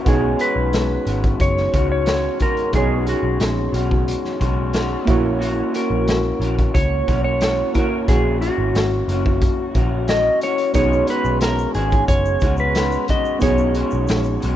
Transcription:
0.05 picked electric bass B1, clean electric guitar B2 D#3 G#3 C#4 F#4, synth keys B3 D#4 G#4, electric slide guitar G#4, kick, closed hi-hat
0.10 synth keys C#5
0.38 clean electric guitar D#3 G#3 C#4 F#4, electric slide guitar B4, closed hi-hat
0.56 picked electric bass B1
0.73 snare, closed hi-hat
1.05 picked electric bass G#1, clean electric guitar D#3 G#3 C#4 F#4, closed hi-hat
1.24 kick, closed hi-hat
1.40 picked electric bass F#1, electric slide guitar C#5, kick, closed hi-hat
1.57 snare
1.72 picked electric bass C#2, clean electric guitar D#3 G#3 C#4 F#4, kick, closed hi-hat
1.92 electric slide guitar C#5
2.05 clean electric guitar D#3 G#3 C#4 F#4, snare, closed hi-hat
2.39 clean electric guitar D#3 G#3 C#4 F#4, electric slide guitar A#4, kick, closed hi-hat
2.57 closed hi-hat
2.73 picked electric bass B1, clean electric guitar B2 D#3 G#3 C#4 F#4, synth keys B3 D#4 G#4, electric slide guitar G#4, kick, closed hi-hat
2.77 synth keys C#5
3.06 clean electric guitar D#3 G#3 C#4 F#4, electric slide guitar F#4, closed hi-hat
3.23 picked electric bass B1
3.40 picked electric bass A#1, snare, closed hi-hat
3.72 picked electric bass B1, clean electric guitar D#3 G#3 C#4 F#4, closed hi-hat
3.91 kick
4.08 closed hi-hat
4.25 snare
4.39 picked electric bass B1, clean electric guitar D#3 G#3 C#4 F#4, kick, closed hi-hat
4.73 clean electric guitar D#3 G#3 C#4 F#4, snare, closed hi-hat
5.05 picked electric bass A#1, clean electric guitar E3 A#3 C#4 F#4, synth keys A#3 E4 F#4, kick, closed hi-hat
5.10 synth keys C#5
5.39 clean electric guitar A#2 E3 A#3 C#4 F#4, electric slide guitar F#4, closed hi-hat
5.71 clean electric guitar E3 A#3 C#4 F#4, closed hi-hat
5.76 electric slide guitar A#4
5.90 picked electric bass A#1
6.08 snare, closed hi-hat
6.40 picked electric bass A#1, clean electric guitar E3 A#3 C#4 F#4, closed hi-hat
6.59 kick, closed hi-hat
6.74 picked electric bass C#2, electric slide guitar C#5, kick, closed hi-hat
7.08 picked electric bass B1, clean electric guitar E3 A#3 C#4 F#4, kick, closed hi-hat
7.24 electric slide guitar C#5
7.41 clean electric guitar E3 A#3 C#4 F#4, snare, closed hi-hat
7.73 clean electric guitar E3 A#3, synth keys A#3 E4 F#4, electric slide guitar A#4, kick, closed hi-hat
7.78 clean electric guitar C#4 F#4, synth keys C#5
8.08 picked electric bass A#1, clean electric guitar A#2 E3 A#3 C#4 F#4, electric slide guitar G#4, kick, closed hi-hat
8.41 clean electric guitar E3 A#3 C#4 F#4, electric slide guitar F#4, closed hi-hat
8.58 picked electric bass G#1
8.74 picked electric bass G#1, snare, closed hi-hat
9.08 picked electric bass F#1, clean electric guitar E3 A#3 C#4 F#4, closed hi-hat
9.26 kick
9.42 kick, closed hi-hat
9.74 picked electric bass A#1, clean electric guitar E3 A#3 C#4 F#4, kick, closed hi-hat
10.07 clean electric guitar E3 A#3 C#4 F#4, electric slide guitar D#5, snare, closed hi-hat
10.41 clean electric guitar E3 A#3 C#4 F#4, electric slide guitar C#5, closed hi-hat
10.58 closed hi-hat
10.73 picked electric bass B1, clean electric guitar B2 D#3 G#3 C#4, synth keys B3 D#4 G#4, electric slide guitar C#5, kick, closed hi-hat, shaker
10.78 clean electric guitar F#4, synth keys C#5
10.93 shaker
11.07 clean electric guitar D#3 G#3 C#4 F#4, electric slide guitar B4, closed hi-hat
11.25 picked electric bass B1, shaker
11.41 electric slide guitar A#4, snare, closed hi-hat, shaker
11.58 shaker
11.74 picked electric bass G#1, clean electric guitar D#3 G#3 C#4 F#4, electric slide guitar G#4, closed hi-hat
11.91 kick, closed hi-hat, shaker
12.08 picked electric bass F#1, electric slide guitar C#5, kick, closed hi-hat, shaker
12.25 shaker
12.40 picked electric bass C#2, clean electric guitar D#3 G#3 C#4, kick, closed hi-hat, shaker
12.45 clean electric guitar F#4
12.57 electric slide guitar B4, shaker
12.75 clean electric guitar D#3 G#3 C#4 F#4, snare, closed hi-hat, shaker
12.92 shaker
13.07 clean electric guitar D#3 G#3 C#4 F#4, electric slide guitar D#5, kick, closed hi-hat
13.25 shaker
13.39 picked electric bass B1, clean electric guitar B2 D#3 G#3 C#4, synth keys B3 D#4 G#4, electric slide guitar C#5, kick, closed hi-hat, shaker
13.43 clean electric guitar F#4, synth keys C#5
13.58 shaker
13.74 clean electric guitar D#3 G#3 C#4 F#4, closed hi-hat
13.91 picked electric bass B1, shaker
14.07 picked electric bass A#1, snare, closed hi-hat, shaker
14.24 shaker
14.41 picked electric bass B1, clean electric guitar D#3 G#3 C#4 F#4, closed hi-hat

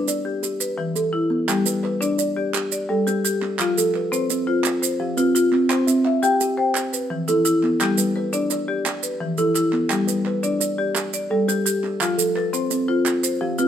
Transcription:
Already playing: marimba D4 B4, kalimba C5
0.08 kalimba D4 D5, maracas
0.25 marimba G4
0.43 kalimba G4, maracas
0.60 marimba B4, maracas
0.78 marimba E3, kalimba B4
0.95 kalimba E3 A4, maracas
1.13 marimba E4
1.30 kalimba B3
1.48 marimba G3 G4, clap, maracas
1.66 kalimba G3 B4, maracas
1.83 marimba B4, kalimba C5, clap
2.01 marimba D4 D5, kalimba C5, maracas
2.19 kalimba D4 D5, maracas
2.36 marimba G4 D5
2.54 kalimba G4, clap, maracas
2.72 marimba D5, maracas
2.89 marimba G3, kalimba A4
3.07 kalimba D4 C5, marimba G4, maracas
3.24 marimba G4, maracas
3.42 kalimba D4, clap
3.59 marimba F3 F4, clap, maracas
3.78 kalimba F3 A4, maracas
3.94 kalimba B4, clap
4.12 marimba C4 C5, kalimba B4, maracas
4.30 kalimba C4 C5, maracas
4.47 marimba F4 C5
4.64 kalimba F4, clap, maracas
4.82 marimba C5, maracas
5.00 marimba F3, kalimba G4
5.17 kalimba C4 B4, marimba F4, maracas
5.35 marimba F4, maracas
5.52 kalimba C4, clap
5.70 marimba C4 C5, clap, maracas
5.87 kalimba C4 E5, maracas
6.05 marimba E5, kalimba F5, clap
6.22 marimba G4 G5, kalimba F5, maracas
6.41 kalimba G4 G5, maracas
6.57 marimba C5 G5
6.75 kalimba C5, clap, maracas
6.93 marimba B4, maracas
7.10 marimba E3, kalimba F3
7.28 kalimba E3 A4, marimba E4, maracas
7.45 marimba E4, maracas
7.63 kalimba B3, clap
7.80 marimba G3 G4, clap, maracas
7.98 kalimba G3 B4, maracas
8.16 marimba B4, kalimba C5
8.33 marimba D4 D5, kalimba C5, maracas
8.50 kalimba D4 D5, clap, maracas
8.68 marimba G4 D5
8.86 kalimba G4, clap, maracas
9.03 marimba B4, maracas
9.20 marimba E3, kalimba F3
9.38 kalimba E3 A4, marimba E4, maracas
9.55 marimba E4, clap, maracas
9.73 kalimba B3, clap
9.90 marimba G3 G4, clap, maracas
10.07 kalimba G3 B4, maracas
10.25 marimba B4, kalimba C5, clap
10.43 marimba D4 D5, kalimba C5, maracas
10.60 kalimba D4 D5, maracas
10.78 marimba G4 D5
10.95 kalimba G4, clap, maracas
11.13 marimba D5, maracas
11.30 marimba G3, kalimba A4
11.48 kalimba D4 C5, marimba G4, maracas
11.66 marimba G4, maracas
11.84 kalimba D4, clap
12.01 marimba F3 F4, clap, maracas
12.18 kalimba F3 A4, maracas
12.35 marimba A4, kalimba B4, clap
12.53 marimba C4 C5, maracas
12.70 kalimba C4 C5, maracas
12.88 marimba F4 C5
13.05 kalimba F4, clap, maracas
13.23 marimba C5, maracas
13.41 marimba F3, kalimba G4
13.58 kalimba C4 B4, marimba F4, maracas

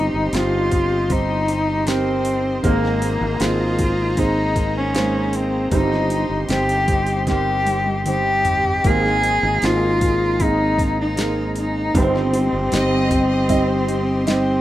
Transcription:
Already playing: felt piano G2 G3 C4 D#4 G4 C5, steel-string acoustic guitar G3 C4 D#4 G4, cello D#4, analog synth pad G4 C5 D#5 C6
0.14 fretless electric bass G1
0.32 fretless electric bass G1, steel-string acoustic guitar G3 C4 D#4 G4, felt piano G3 C4 D#4 G4 C5, cello F4, snare, open hi-hat
0.71 steel-string acoustic guitar G3 C4 D#4 G4, kick, open hi-hat
1.09 felt piano G3 C4 D#4 G4 C5, cello D#4, kick, open hi-hat
1.48 steel-string acoustic guitar G3 C4 D#4 G4, open hi-hat
1.87 steel-string acoustic guitar G3 C4 D#4 G4, felt piano G3 C4 D#4 G4 A#4, cello C4, snare, open hi-hat
2.25 open hi-hat
2.63 fretless electric bass G#1, felt piano G#2 D#3 A#3 C4 D#4 G#4 A#4, steel-string acoustic guitar G#3 C4 D#4 A#4, cello A#3, analog synth pad G#4 D#5 A#5, kick, open hi-hat
2.85 snare
3.02 steel-string acoustic guitar C4 D#4 A#4, open hi-hat
3.21 fretless electric bass G#1
3.40 fretless electric bass G#1, steel-string acoustic guitar G#3 C4 D#4 A#4, felt piano A#3 C4 D#4 G#4 C5, cello F4, snare, open hi-hat
3.79 steel-string acoustic guitar C4 D#4, kick, open hi-hat
4.17 felt piano A#3 C4 D#4 G#4 C5, cello D#4, kick, open hi-hat
4.56 steel-string acoustic guitar C4 D#4 A#4, kick, open hi-hat
4.77 cello C#4
4.94 steel-string acoustic guitar G#3 D#4 A#4, felt piano G#3 A#3 D#4 G#4 C5, snare, open hi-hat
5.33 cello C4, open hi-hat
5.71 fretless electric bass G1, steel-string acoustic guitar G2 D#3 G3 C4 D#4 G4, felt piano G2 G3 C4 D#4 G4 C5, cello D#4, analog synth pad G4 D#5 C6, kick, open hi-hat
5.93 snare
6.10 steel-string acoustic guitar G3 C4 D#4 G4, open hi-hat
6.30 fretless electric bass G1
6.48 fretless electric bass G1, steel-string acoustic guitar G3 C4 D#4 G4, felt piano G3 C4 D#4 G4 C5, cello G4, snare, open hi-hat
6.69 open hi-hat
6.87 steel-string acoustic guitar G3 C4 D#4 G4, kick, open hi-hat
7.07 open hi-hat
7.27 felt piano G3 C4 D#4 G4 A#4, cello G4, kick, snare, open hi-hat
7.66 steel-string acoustic guitar G3 C4 D#4 G4, open hi-hat, high tom
7.86 high tom
8.05 steel-string acoustic guitar G3 C4 D#4 G4, felt piano G3 C4 D#4 G4 C5, cello G4, open hi-hat, mid tom
8.45 floor tom, open hi-hat
8.65 floor tom
8.84 fretless electric bass G#1, felt piano G#2 D#3 A#3 C4 D#4 G#4 A#4, steel-string acoustic guitar G#3 C4 D#4 A#4, analog synth pad G#4 A#5, cello G#4, kick, open hi-hat
9.06 snare
9.22 steel-string acoustic guitar C4 D#4 A#4, open hi-hat
9.43 fretless electric bass G#1
9.62 fretless electric bass G#1, steel-string acoustic guitar G#3 C4 D#4 A#4, felt piano A#3 C4 D#4 G#4 C5, cello F4, snare, open hi-hat
10.00 steel-string acoustic guitar C4 D#4 A#4, kick, open hi-hat
10.40 felt piano A#3 C4 D#4 G#4 A#4, cello D#4, kick, open hi-hat
10.77 steel-string acoustic guitar C4 D#4 A#4, kick, open hi-hat
11.01 cello D#4
11.16 steel-string acoustic guitar G#3 C4 D#4 A#4, felt piano A#3 C4 D#4 G#4 A#4, snare, open hi-hat
11.56 cello D#4, open hi-hat
11.94 fretless electric bass G1, steel-string acoustic guitar G2 D#3 G3 C4 D#4 G4, felt piano G2 G3 C4 D#4 G4 B4, cello C4, analog synth pad G4 D#5 C6, kick, open hi-hat
12.02 felt piano C5
12.16 snare
12.32 steel-string acoustic guitar G3 C4 D#4 G4, open hi-hat
12.53 fretless electric bass G1
12.71 fretless electric bass G1, steel-string acoustic guitar G3 C4 D#4 G4, felt piano G3 C4 D#4 G4 C5, violin section D#5, snare, open hi-hat
13.10 steel-string acoustic guitar G3 C4 D#4 G4, kick, open hi-hat
13.29 violin section D#5
13.48 felt piano G3 C4 D#4 G4 D#5, kick, open hi-hat
13.68 violin section C5
13.87 steel-string acoustic guitar G3 C4 D#4 G4, open hi-hat
14.26 felt piano G3 C4 D#4 G4 D#5, steel-string acoustic guitar G3 C4 D#4 G4, cello C4, snare, open hi-hat

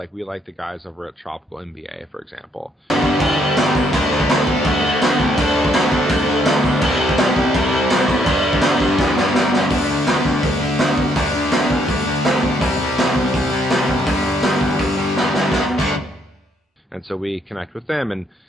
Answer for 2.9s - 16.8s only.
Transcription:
Already playing: distorted electric guitar G2 D3 G3, baritone saxophone G2, lead electric guitar F#4 F#5
3.02 baritone saxophone G2, distorted electric guitar G2 D3 G3, lead electric guitar F#4 F#5, kick
3.20 baritone saxophone E3, lead electric guitar G4 G5, kick, crash
3.40 baritone saxophone G2
3.57 baritone saxophone G3, snare, crash
3.75 baritone saxophone C3, kick
3.92 baritone saxophone D2, distorted electric guitar D3 A3 D4, kick, crash
4.12 baritone saxophone D2
4.20 kick
4.29 baritone saxophone D2, lead electric guitar A4 A5, snare, crash
4.46 distorted electric guitar D3 A3 D4, kick
4.65 baritone saxophone D2, lead electric guitar F#4 F#5, kick, crash
4.85 baritone saxophone D2
5.02 baritone saxophone D3, lead electric guitar F#4 F#5, snare, crash
5.20 baritone saxophone C2, lead electric guitar G4 G5, kick
5.37 baritone saxophone D2, distorted electric guitar D3 A3 D4, lead electric guitar A4, kick, crash
5.43 lead electric guitar A5
5.65 kick
5.73 baritone saxophone D2, snare, crash
5.92 baritone saxophone D2, distorted electric guitar D3 A3 D4, kick
6.09 baritone saxophone C3, kick, crash
6.28 baritone saxophone D2
6.45 baritone saxophone D3, snare, crash
6.64 baritone saxophone B2, kick
6.81 baritone saxophone C2, distorted electric guitar C3 G3 C4, kick, crash
7.00 baritone saxophone C2
7.09 kick
7.17 baritone saxophone C2, lead electric guitar G4 G5, snare, crash
7.36 baritone saxophone C2, distorted electric guitar C3 G3 C4, kick
7.54 baritone saxophone C2, lead electric guitar E4 E5, kick, crash
7.72 baritone saxophone C2
7.90 baritone saxophone C3, snare, crash
8.07 baritone saxophone A2, lead electric guitar E4 E5, kick
8.24 distorted electric guitar G2 D3, baritone saxophone G2, lead electric guitar D4 D5, kick, crash
8.29 distorted electric guitar G3
8.53 kick
8.61 baritone saxophone G2, snare, crash
8.80 baritone saxophone G2, distorted electric guitar G2 D3 G3, kick
8.99 baritone saxophone E3, kick, snare
9.17 baritone saxophone G2, snare
9.35 baritone saxophone G3, snare
9.53 baritone saxophone C#2, snare
9.70 baritone saxophone D2, distorted electric guitar D3 A3 D4, kick, open hi-hat
9.89 baritone saxophone D2
10.07 baritone saxophone D2, snare, open hi-hat
10.25 baritone saxophone D2, kick
10.43 baritone saxophone D2, kick, open hi-hat
10.60 baritone saxophone D3, distorted electric guitar D3 A3 D4
10.79 baritone saxophone D2, distorted electric guitar D3 A3 D4, snare, open hi-hat
10.98 kick
11.15 baritone saxophone D2, distorted electric guitar D3 A3 D4, kick, open hi-hat
11.35 baritone saxophone D2
11.52 baritone saxophone D3, snare, open hi-hat
11.70 baritone saxophone C2, kick
11.88 baritone saxophone D2, kick, open hi-hat
12.07 baritone saxophone D2, distorted electric guitar D3 A3 D4
12.25 baritone saxophone C2, distorted electric guitar D3 A3 D4, snare, open hi-hat
12.43 baritone saxophone D2, kick
12.60 baritone saxophone C2, distorted electric guitar C3 G3 C4, kick, open hi-hat
12.80 baritone saxophone C2
12.98 baritone saxophone C2, snare, open hi-hat
13.16 baritone saxophone C2, kick
13.34 baritone saxophone C2, kick, open hi-hat
13.50 baritone saxophone C3, distorted electric guitar C3 G3 C4
13.69 baritone saxophone C2, distorted electric guitar C3 G3 C4, snare, open hi-hat
13.88 baritone saxophone F#2, kick
14.06 distorted electric guitar G2 D3 G3, baritone saxophone G2, kick, open hi-hat
14.25 baritone saxophone G2
14.43 baritone saxophone G3, snare, open hi-hat
14.61 baritone saxophone E2, kick
14.79 baritone saxophone G2, kick, open hi-hat
14.96 baritone saxophone G2, distorted electric guitar G2 D3 G3
15.15 baritone saxophone E2, distorted electric guitar G2 D3 G3, snare
15.33 baritone saxophone E3, snare
15.51 baritone saxophone D2, distorted electric guitar D3 A3 D4, kick, snare
15.78 baritone saxophone D2, distorted electric guitar D3 A3 D4, kick, crash

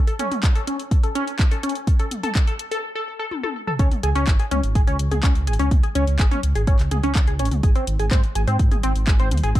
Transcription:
0.07 synth arpeggio sound A4, closed hi-hat
0.19 synth arpeggio sound C#4, closed hi-hat, mid tom
0.32 closed hi-hat, mid tom
0.43 kick, clap, closed hi-hat
0.55 synth arpeggio sound A4, closed hi-hat
0.67 synth arpeggio sound C#4, closed hi-hat
0.80 closed hi-hat
0.91 kick, closed hi-hat
1.03 synth arpeggio sound A4, closed hi-hat
1.15 synth arpeggio sound C#4, closed hi-hat
1.28 closed hi-hat
1.39 kick, clap, closed hi-hat
1.51 synth arpeggio sound A4, closed hi-hat
1.63 synth arpeggio sound C#4, closed hi-hat
1.69 closed hi-hat
1.75 closed hi-hat
1.87 kick, closed hi-hat
1.99 synth arpeggio sound A4, closed hi-hat
2.11 closed hi-hat, mid tom
2.23 synth arpeggio sound A4, closed hi-hat, mid tom
2.35 kick, clap, closed hi-hat
2.47 synth arpeggio sound A4, closed hi-hat
2.59 closed hi-hat
2.71 synth arpeggio sound A4, closed hi-hat
2.95 synth arpeggio sound A4
3.19 synth arpeggio sound A4
3.31 high tom
3.43 synth arpeggio sound A4, high tom
3.67 synth arpeggio sound A4, mid tom
3.79 detuned saw bass C#2, synth arpeggio sound C#4 C#5, kick, closed hi-hat
3.91 closed hi-hat, mid tom
4.03 detuned saw bass C#2, synth arpeggio sound G#4 G#5, closed hi-hat
4.15 detuned saw bass C#2, synth arpeggio sound C#4 C#5, closed hi-hat
4.27 detuned saw bass G#1, kick, clap, closed hi-hat
4.39 synth arpeggio sound G#4 G#5, closed hi-hat
4.51 detuned saw bass C#2, synth arpeggio sound C#4 C#5, closed hi-hat, mid tom
4.63 detuned saw bass G#1, closed hi-hat
4.75 detuned saw bass G#1, synth arpeggio sound G#4 G#5, kick, closed hi-hat
4.87 detuned saw bass C#2, synth arpeggio sound C#4 C#5, closed hi-hat
4.99 detuned saw bass C#2, closed hi-hat
5.11 detuned saw bass C#2, synth arpeggio sound G#4 G#5, closed hi-hat, mid tom
5.23 detuned saw bass C#2, synth arpeggio sound C#4 C#5, kick, clap, closed hi-hat
5.35 closed hi-hat
5.47 detuned saw bass G#1, synth arpeggio sound G#4 G#5, closed hi-hat
5.53 closed hi-hat
5.59 detuned saw bass C#2, synth arpeggio sound C#4 C#5, closed hi-hat
5.71 detuned saw bass C#2, kick, closed hi-hat, mid tom
5.83 synth arpeggio sound G#4 G#5, closed hi-hat
5.95 detuned saw bass C#2, synth arpeggio sound C#4 C#5, closed hi-hat
6.07 detuned saw bass C#2, closed hi-hat
6.19 detuned saw bass G#1, synth arpeggio sound G#4 G#5, kick, clap, closed hi-hat
6.31 synth arpeggio sound C#4 C#5, closed hi-hat, mid tom
6.43 detuned saw bass C#2, closed hi-hat
6.55 detuned saw bass G#1, synth arpeggio sound G#4 G#5, closed hi-hat
6.67 detuned saw bass G#1, synth arpeggio sound C#4 C#5, kick, closed hi-hat
6.79 detuned saw bass C#2, clap, closed hi-hat
6.91 detuned saw bass C#2, synth arpeggio sound G#4 G#5, closed hi-hat, mid tom
7.03 detuned saw bass C#2, synth arpeggio sound C#4 C#5, closed hi-hat
7.15 detuned saw bass C#2, kick, clap, closed hi-hat
7.27 synth arpeggio sound G#4 G#5, closed hi-hat
7.39 detuned saw bass G#1, synth arpeggio sound C#4 C#5, closed hi-hat
7.45 closed hi-hat
7.51 detuned saw bass C#2, closed hi-hat, mid tom
7.63 detuned saw bass G#1, synth arpeggio sound G#4 G#5, kick, closed hi-hat
7.75 synth arpeggio sound C4 C5, closed hi-hat
7.87 detuned saw bass G#1, closed hi-hat
7.99 detuned saw bass G#1, synth arpeggio sound G#4 G#5, closed hi-hat
8.11 detuned saw bass G#2, synth arpeggio sound C4 C5, kick, clap, closed hi-hat, mid tom
8.24 closed hi-hat
8.35 detuned saw bass G#1, synth arpeggio sound G#4 G#5, closed hi-hat
8.47 detuned saw bass G#2, synth arpeggio sound C4 C5, closed hi-hat
8.59 detuned saw bass G#2, kick, closed hi-hat
8.71 detuned saw bass G#1, synth arpeggio sound G#4 G#5, closed hi-hat, mid tom
8.83 detuned saw bass G#1, synth arpeggio sound C4 C5, closed hi-hat
8.96 detuned saw bass G#1, closed hi-hat
9.07 detuned saw bass G#1, synth arpeggio sound G#4 G#5, kick, clap, closed hi-hat
9.20 synth arpeggio sound C4 C5, closed hi-hat
9.31 detuned saw bass D#2, closed hi-hat, mid tom
9.37 closed hi-hat
9.43 detuned saw bass G#1, synth arpeggio sound G#4 G#5, closed hi-hat
9.55 detuned saw bass G#1, synth arpeggio sound C4 C5, kick, closed hi-hat

